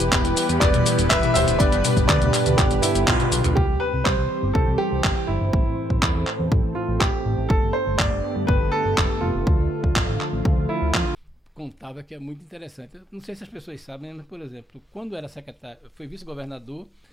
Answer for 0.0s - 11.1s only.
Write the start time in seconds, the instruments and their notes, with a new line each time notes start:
Already playing: analog polysynth E3 B3 E4 G4 B4, analog synth pad E3 G3 B3 G4 B4, grand piano G4 B4
0.00 analog synth bass E1, closed hi-hat, cabasa
0.12 analog synth bass E1, kick, clap, closed hi-hat, cabasa
0.25 analog synth bass E1, closed hi-hat, cabasa
0.37 open hi-hat, cabasa
0.49 analog synth bass E2, closed hi-hat, cabasa
0.60 analog synth bass E1, grand piano B4 D5, kick, clap, closed hi-hat, cabasa
0.74 analog synth bass E1, closed hi-hat, high tom, cabasa
0.86 open hi-hat, cabasa
0.98 analog synth bass E1, closed hi-hat, cabasa
1.09 analog synth bass D1, analog polysynth E3 B3 E4 G4 B4, grand piano B4 E5, kick, clap, closed hi-hat, cabasa
1.23 closed hi-hat, high tom, cabasa
1.34 analog synth bass D1, grand piano C5 E5, open hi-hat, cabasa
1.47 analog synth bass D1, closed hi-hat, cabasa
1.59 analog synth bass G1, analog polysynth G2 B3 D4 G4 B4, analog synth pad D3, grand piano B4 D5, kick, closed hi-hat, cabasa
1.72 analog synth bass G1, closed hi-hat, cabasa
1.85 open hi-hat, high tom, cabasa
1.97 analog synth bass G1, kick, closed hi-hat, cabasa
2.08 analog synth bass D2, grand piano B4 D5, kick, clap, closed hi-hat, cabasa
2.21 analog synth bass D2, closed hi-hat, high tom, cabasa
2.34 clap, open hi-hat, cabasa
2.46 analog synth bass D2, closed hi-hat, high tom, cabasa
2.57 analog synth bass G1, grand piano D4 G4, kick, clap, closed hi-hat, cabasa
2.71 analog synth bass G1, closed hi-hat, cabasa
2.82 grand piano E4, open hi-hat, cabasa
2.95 analog synth bass G1, closed hi-hat, cabasa
3.06 analog synth bass B1, analog polysynth G2 B3 D4 G4 B4, grand piano F4, kick, clap, closed hi-hat, high tom, cabasa
3.20 closed hi-hat, high tom, cabasa
3.32 analog synth bass B1, open hi-hat, cabasa
3.44 analog synth bass B1, closed hi-hat, mid tom, cabasa
3.55 analog synth bass C2, analog synth pad E3 G3 C4 G4 C5, grand piano G4, kick
3.69 analog synth bass C2
3.80 grand piano B4
3.94 analog synth bass C2
4.04 analog synth bass C2, grand piano C5, kick, clap
4.18 analog synth bass C2
4.43 analog synth bass G1
4.53 analog synth bass C2, grand piano A4, kick
4.67 analog synth bass C2
4.78 grand piano G4
4.92 analog synth bass C2
5.04 analog synth bass G1, kick, clap
5.27 analog synth bass G1, grand piano E4
5.41 analog synth bass G1
5.53 analog synth bass A1, analog polysynth A2 E4, analog synth pad A3 C4 A4, kick
5.66 analog synth bass A1
5.90 analog synth bass A1, kick
6.02 analog synth bass E2, kick, clap
6.15 analog synth bass E2
6.27 clap
6.39 analog synth bass E2
6.52 analog synth bass A1, kick
6.64 analog synth bass A1
6.75 grand piano F4
6.89 analog synth bass A1
7.00 analog synth bass A1, grand piano G4, kick, clap
7.26 analog synth bass A1
7.38 analog synth bass A1
7.49 analog synth bass G1, analog polysynth G2 B3 D4, analog synth pad D3 B3 G4 A4, grand piano A4, kick
7.62 analog synth bass G1
7.73 grand piano C5
7.87 analog synth bass G1
7.98 analog synth bass G1, grand piano D5, kick, clap
8.12 analog synth bass G1
8.36 analog synth bass G2
8.47 analog synth bass G1, grand piano B4, kick
8.61 analog synth bass G1
8.72 grand piano A4
8.85 analog synth bass G1
8.98 analog synth bass F1, kick, clap
9.21 analog synth bass F1, grand piano F4
9.34 analog synth bass F1
9.47 analog synth bass D2, analog polysynth D3 A3 D4 A4, analog synth pad F3 F4, kick
9.59 analog synth bass D2
9.84 analog synth bass D2, kick
9.96 analog synth bass A1, kick, clap
10.08 analog synth bass A1
10.21 clap
10.33 analog synth bass A1
10.45 analog synth bass D2, kick
10.57 analog synth bass D2
10.69 grand piano E4
10.82 analog synth bass D2
10.93 analog synth bass F2, grand piano F4, kick, clap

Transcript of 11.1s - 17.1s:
contava que é muito interessante. Eu não sei se as pessoas sabem, mas por exemplo, quando era secretário, foi vice-governador